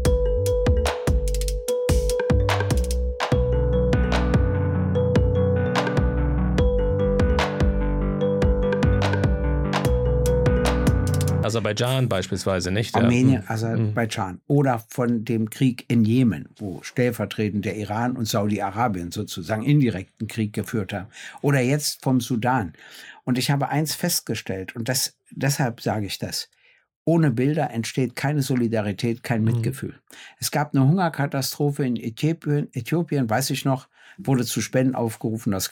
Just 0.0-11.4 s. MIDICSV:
0, 0, Header, 1, 5, 480
1, 0, Start_track
1, 0, Tempo, 408163
1, 61, Time_signature, 4, 2, 24, 8
1, 13446, End_track
2, 0, Start_track
2, 0, Title_t, "Kalimba"
2, 0, Program_c, 0, 108
2, 66, Note_on_c, 0, 71, 102
2, 283, Note_off_c, 0, 71, 0
2, 299, Note_on_c, 0, 69, 78
2, 520, Note_off_c, 0, 69, 0
2, 547, Note_on_c, 0, 71, 87
2, 883, Note_off_c, 0, 71, 0
2, 901, Note_on_c, 0, 69, 72
2, 1934, Note_off_c, 0, 69, 0
2, 1976, Note_on_c, 0, 71, 99
2, 2198, Note_off_c, 0, 71, 0
2, 2221, Note_on_c, 0, 69, 90
2, 2440, Note_off_c, 0, 69, 0
2, 2466, Note_on_c, 0, 71, 80
2, 2803, Note_off_c, 0, 71, 0
2, 2821, Note_on_c, 0, 73, 68
2, 3854, Note_off_c, 0, 73, 0
2, 3902, Note_on_c, 0, 71, 104
2, 4121, Note_off_c, 0, 71, 0
2, 4143, Note_on_c, 0, 69, 77
2, 4362, Note_off_c, 0, 69, 0
2, 4386, Note_on_c, 0, 71, 85
2, 4723, Note_off_c, 0, 71, 0
2, 4745, Note_on_c, 0, 69, 78
2, 5776, Note_off_c, 0, 69, 0
2, 5823, Note_on_c, 0, 71, 102
2, 6041, Note_off_c, 0, 71, 0
2, 6060, Note_on_c, 0, 69, 90
2, 6280, Note_off_c, 0, 69, 0
2, 6294, Note_on_c, 0, 71, 80
2, 6636, Note_off_c, 0, 71, 0
2, 6656, Note_on_c, 0, 73, 71
2, 7692, Note_off_c, 0, 73, 0
2, 7746, Note_on_c, 0, 71, 107
2, 7963, Note_off_c, 0, 71, 0
2, 7979, Note_on_c, 0, 69, 78
2, 8199, Note_off_c, 0, 69, 0
2, 8227, Note_on_c, 0, 71, 88
2, 8563, Note_off_c, 0, 71, 0
2, 8581, Note_on_c, 0, 69, 76
2, 9614, Note_off_c, 0, 69, 0
2, 9655, Note_on_c, 0, 71, 96
2, 9877, Note_off_c, 0, 71, 0
2, 9899, Note_on_c, 0, 69, 93
2, 10119, Note_off_c, 0, 69, 0
2, 10145, Note_on_c, 0, 71, 78
2, 10482, Note_off_c, 0, 71, 0
2, 10500, Note_on_c, 0, 73, 70
2, 11534, Note_off_c, 0, 73, 0
2, 11583, Note_on_c, 0, 71, 101
2, 11801, Note_off_c, 0, 71, 0
2, 11824, Note_on_c, 0, 69, 80
2, 12042, Note_off_c, 0, 69, 0
2, 12065, Note_on_c, 0, 71, 86
2, 12402, Note_off_c, 0, 71, 0
2, 12424, Note_on_c, 0, 69, 79
2, 13446, Note_off_c, 0, 69, 0
2, 13446, End_track
3, 0, Start_track
3, 0, Title_t, "Clean electric guitar"
3, 0, Program_c, 1, 27
3, 3901, Note_on_c, 1, 47, 96
3, 4141, Note_on_c, 1, 50, 76
3, 4381, Note_on_c, 1, 54, 76
3, 4622, Note_on_c, 1, 59, 98
3, 4861, Note_on_c, 1, 62, 89
3, 5087, Note_off_c, 1, 47, 0
3, 5102, Note_on_c, 1, 47, 73
3, 5327, Note_off_c, 1, 50, 0
3, 5341, Note_on_c, 1, 50, 89
3, 5568, Note_off_c, 1, 54, 0
3, 5582, Note_on_c, 1, 54, 78
3, 5807, Note_off_c, 1, 47, 0
3, 5821, Note_on_c, 1, 47, 91
3, 5822, Note_off_c, 1, 59, 0
3, 6046, Note_off_c, 1, 50, 0
3, 6060, Note_on_c, 1, 50, 76
3, 6061, Note_off_c, 1, 62, 0
3, 6286, Note_off_c, 1, 54, 0
3, 6301, Note_on_c, 1, 54, 84
3, 6540, Note_on_c, 1, 59, 93
3, 6780, Note_on_c, 1, 62, 83
3, 7006, Note_off_c, 1, 47, 0
3, 7020, Note_on_c, 1, 47, 73
3, 7247, Note_off_c, 1, 50, 0
3, 7261, Note_on_c, 1, 50, 92
3, 7487, Note_off_c, 1, 54, 0
3, 7502, Note_on_c, 1, 54, 80
3, 7736, Note_off_c, 1, 47, 0
3, 7741, Note_off_c, 1, 50, 0
3, 7741, Note_off_c, 1, 59, 0
3, 7741, Note_off_c, 1, 62, 0
3, 7741, Note_on_c, 1, 43, 90
3, 7742, Note_off_c, 1, 54, 0
3, 7981, Note_on_c, 1, 50, 78
3, 8220, Note_on_c, 1, 55, 79
3, 8461, Note_on_c, 1, 59, 92
3, 8696, Note_off_c, 1, 59, 0
3, 8701, Note_on_c, 1, 62, 81
3, 8927, Note_off_c, 1, 43, 0
3, 8941, Note_on_c, 1, 43, 75
3, 9168, Note_off_c, 1, 50, 0
3, 9182, Note_on_c, 1, 50, 88
3, 9407, Note_off_c, 1, 55, 0
3, 9422, Note_on_c, 1, 55, 77
3, 9647, Note_off_c, 1, 43, 0
3, 9661, Note_on_c, 1, 43, 94
3, 9888, Note_off_c, 1, 50, 0
3, 9901, Note_off_c, 1, 62, 0
3, 9902, Note_on_c, 1, 50, 80
3, 10128, Note_off_c, 1, 55, 0
3, 10142, Note_on_c, 1, 55, 88
3, 10382, Note_on_c, 1, 59, 93
3, 10617, Note_off_c, 1, 59, 0
3, 10622, Note_on_c, 1, 62, 82
3, 10848, Note_off_c, 1, 43, 0
3, 10862, Note_on_c, 1, 43, 71
3, 11086, Note_off_c, 1, 50, 0
3, 11100, Note_on_c, 1, 50, 92
3, 11327, Note_off_c, 1, 55, 0
3, 11341, Note_on_c, 1, 55, 76
3, 11576, Note_off_c, 1, 43, 0
3, 11581, Note_off_c, 1, 50, 0
3, 11581, Note_off_c, 1, 55, 0
3, 11581, Note_on_c, 1, 47, 93
3, 11582, Note_off_c, 1, 62, 0
3, 11822, Note_on_c, 1, 50, 72
3, 12061, Note_on_c, 1, 54, 77
3, 12300, Note_on_c, 1, 59, 101
3, 12541, Note_on_c, 1, 62, 90
3, 12767, Note_off_c, 1, 47, 0
3, 12781, Note_on_c, 1, 47, 78
3, 13007, Note_off_c, 1, 50, 0
3, 13021, Note_on_c, 1, 50, 91
3, 13247, Note_off_c, 1, 54, 0
3, 13261, Note_on_c, 1, 54, 81
3, 13446, Note_off_c, 1, 47, 0
3, 13446, Note_off_c, 1, 50, 0
3, 13446, Note_off_c, 1, 54, 0
3, 13446, Note_off_c, 1, 59, 0
3, 13446, Note_off_c, 1, 62, 0
3, 13446, End_track
4, 0, Start_track
4, 0, Title_t, "808-style bass"
4, 0, Program_c, 2, 38
4, 61, Note_on_c, 2, 31, 106
4, 421, Note_on_c, 2, 43, 101
4, 439, Note_off_c, 2, 31, 0
4, 601, Note_on_c, 2, 31, 99
4, 618, Note_off_c, 2, 43, 0
4, 772, Note_off_c, 2, 31, 0
4, 781, Note_on_c, 2, 38, 105
4, 1012, Note_off_c, 2, 38, 0
4, 1261, Note_on_c, 2, 31, 106
4, 1837, Note_off_c, 2, 31, 0
4, 2223, Note_on_c, 2, 31, 104
4, 2453, Note_off_c, 2, 31, 0
4, 2702, Note_on_c, 2, 43, 104
4, 3163, Note_off_c, 2, 43, 0
4, 3182, Note_on_c, 2, 35, 105
4, 3643, Note_off_c, 2, 35, 0
4, 3901, Note_on_c, 2, 35, 110
4, 4593, Note_off_c, 2, 35, 0
4, 4621, Note_on_c, 2, 35, 103
4, 5082, Note_off_c, 2, 35, 0
4, 5101, Note_on_c, 2, 42, 104
4, 6023, Note_off_c, 2, 42, 0
4, 6063, Note_on_c, 2, 42, 106
4, 6638, Note_off_c, 2, 42, 0
4, 7022, Note_on_c, 2, 35, 103
4, 7713, Note_off_c, 2, 35, 0
4, 7742, Note_on_c, 2, 31, 107
4, 8101, Note_on_c, 2, 43, 96
4, 8119, Note_off_c, 2, 31, 0
4, 8282, Note_on_c, 2, 31, 97
4, 8299, Note_off_c, 2, 43, 0
4, 8453, Note_off_c, 2, 31, 0
4, 8462, Note_on_c, 2, 38, 107
4, 8692, Note_off_c, 2, 38, 0
4, 8942, Note_on_c, 2, 31, 106
4, 9518, Note_off_c, 2, 31, 0
4, 9903, Note_on_c, 2, 31, 105
4, 10133, Note_off_c, 2, 31, 0
4, 10381, Note_on_c, 2, 43, 106
4, 10842, Note_off_c, 2, 43, 0
4, 10862, Note_on_c, 2, 35, 105
4, 11322, Note_off_c, 2, 35, 0
4, 11581, Note_on_c, 2, 35, 114
4, 12273, Note_off_c, 2, 35, 0
4, 12301, Note_on_c, 2, 35, 103
4, 12762, Note_off_c, 2, 35, 0
4, 12781, Note_on_c, 2, 42, 103
4, 13446, Note_off_c, 2, 42, 0
4, 13446, End_track
5, 0, Start_track
5, 0, Title_t, "Drums"
5, 60, Note_on_c, 9, 42, 90
5, 61, Note_on_c, 9, 36, 105
5, 178, Note_off_c, 9, 42, 0
5, 179, Note_off_c, 9, 36, 0
5, 543, Note_on_c, 9, 42, 83
5, 661, Note_off_c, 9, 42, 0
5, 781, Note_on_c, 9, 36, 91
5, 899, Note_off_c, 9, 36, 0
5, 1019, Note_on_c, 9, 42, 76
5, 1021, Note_on_c, 9, 39, 109
5, 1137, Note_off_c, 9, 42, 0
5, 1139, Note_off_c, 9, 39, 0
5, 1261, Note_on_c, 9, 36, 97
5, 1263, Note_on_c, 9, 42, 68
5, 1379, Note_off_c, 9, 36, 0
5, 1380, Note_off_c, 9, 42, 0
5, 1501, Note_on_c, 9, 42, 43
5, 1581, Note_off_c, 9, 42, 0
5, 1581, Note_on_c, 9, 42, 57
5, 1661, Note_off_c, 9, 42, 0
5, 1661, Note_on_c, 9, 42, 71
5, 1742, Note_off_c, 9, 42, 0
5, 1742, Note_on_c, 9, 42, 71
5, 1859, Note_off_c, 9, 42, 0
5, 1981, Note_on_c, 9, 42, 88
5, 2098, Note_off_c, 9, 42, 0
5, 2222, Note_on_c, 9, 36, 92
5, 2222, Note_on_c, 9, 46, 96
5, 2340, Note_off_c, 9, 36, 0
5, 2340, Note_off_c, 9, 46, 0
5, 2464, Note_on_c, 9, 42, 82
5, 2581, Note_off_c, 9, 42, 0
5, 2582, Note_on_c, 9, 37, 68
5, 2699, Note_off_c, 9, 37, 0
5, 2702, Note_on_c, 9, 36, 90
5, 2819, Note_off_c, 9, 36, 0
5, 2940, Note_on_c, 9, 42, 72
5, 2942, Note_on_c, 9, 39, 110
5, 3057, Note_off_c, 9, 42, 0
5, 3059, Note_off_c, 9, 39, 0
5, 3061, Note_on_c, 9, 37, 99
5, 3178, Note_off_c, 9, 37, 0
5, 3181, Note_on_c, 9, 42, 72
5, 3182, Note_on_c, 9, 36, 94
5, 3262, Note_off_c, 9, 42, 0
5, 3262, Note_on_c, 9, 42, 55
5, 3299, Note_off_c, 9, 36, 0
5, 3341, Note_off_c, 9, 42, 0
5, 3341, Note_on_c, 9, 42, 42
5, 3419, Note_off_c, 9, 42, 0
5, 3419, Note_on_c, 9, 42, 68
5, 3537, Note_off_c, 9, 42, 0
5, 3781, Note_on_c, 9, 39, 99
5, 3898, Note_off_c, 9, 39, 0
5, 3902, Note_on_c, 9, 36, 102
5, 4019, Note_off_c, 9, 36, 0
5, 4622, Note_on_c, 9, 36, 90
5, 4739, Note_off_c, 9, 36, 0
5, 4863, Note_on_c, 9, 39, 112
5, 4980, Note_off_c, 9, 39, 0
5, 5102, Note_on_c, 9, 36, 93
5, 5219, Note_off_c, 9, 36, 0
5, 6063, Note_on_c, 9, 36, 94
5, 6180, Note_off_c, 9, 36, 0
5, 6782, Note_on_c, 9, 39, 115
5, 6900, Note_off_c, 9, 39, 0
5, 6901, Note_on_c, 9, 37, 99
5, 7019, Note_off_c, 9, 37, 0
5, 7022, Note_on_c, 9, 36, 92
5, 7140, Note_off_c, 9, 36, 0
5, 7742, Note_on_c, 9, 36, 103
5, 7859, Note_off_c, 9, 36, 0
5, 8462, Note_on_c, 9, 36, 90
5, 8579, Note_off_c, 9, 36, 0
5, 8702, Note_on_c, 9, 39, 115
5, 8820, Note_off_c, 9, 39, 0
5, 8942, Note_on_c, 9, 36, 93
5, 9059, Note_off_c, 9, 36, 0
5, 9903, Note_on_c, 9, 36, 93
5, 10020, Note_off_c, 9, 36, 0
5, 10261, Note_on_c, 9, 37, 68
5, 10379, Note_off_c, 9, 37, 0
5, 10381, Note_on_c, 9, 36, 93
5, 10499, Note_off_c, 9, 36, 0
5, 10622, Note_on_c, 9, 39, 115
5, 10739, Note_off_c, 9, 39, 0
5, 10740, Note_on_c, 9, 37, 101
5, 10858, Note_off_c, 9, 37, 0
5, 10861, Note_on_c, 9, 36, 93
5, 10979, Note_off_c, 9, 36, 0
5, 11460, Note_on_c, 9, 39, 100
5, 11578, Note_off_c, 9, 39, 0
5, 11581, Note_on_c, 9, 36, 106
5, 11581, Note_on_c, 9, 42, 90
5, 11699, Note_off_c, 9, 36, 0
5, 11699, Note_off_c, 9, 42, 0
5, 12064, Note_on_c, 9, 42, 83
5, 12181, Note_off_c, 9, 42, 0
5, 12301, Note_on_c, 9, 36, 89
5, 12419, Note_off_c, 9, 36, 0
5, 12539, Note_on_c, 9, 42, 73
5, 12541, Note_on_c, 9, 39, 113
5, 12657, Note_off_c, 9, 42, 0
5, 12659, Note_off_c, 9, 39, 0
5, 12781, Note_on_c, 9, 36, 94
5, 12783, Note_on_c, 9, 42, 69
5, 12899, Note_off_c, 9, 36, 0
5, 12900, Note_off_c, 9, 42, 0
5, 13020, Note_on_c, 9, 42, 42
5, 13101, Note_off_c, 9, 42, 0
5, 13101, Note_on_c, 9, 42, 58
5, 13181, Note_off_c, 9, 42, 0
5, 13181, Note_on_c, 9, 42, 71
5, 13261, Note_off_c, 9, 42, 0
5, 13261, Note_on_c, 9, 42, 75
5, 13379, Note_off_c, 9, 42, 0
5, 13446, End_track
0, 0, End_of_file